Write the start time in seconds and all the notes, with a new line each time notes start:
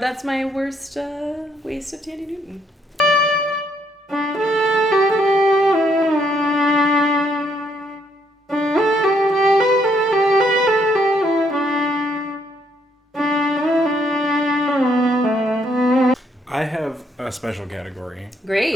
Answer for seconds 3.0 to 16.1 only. Already playing: D5
4.10 D4
4.37 A4
4.92 G4
5.11 A4
5.19 G4
5.74 E4
6.02 D4
8.51 D4
8.78 A4
9.04 G4
9.32 G4
9.60 B4
9.84 A4
10.12 G4
10.40 B4
10.67 A4
10.95 G4
11.23 E4
11.52 D4
13.16 D4
13.57 E4
13.85 D4
14.68 B3
15.24 A3
15.64 B3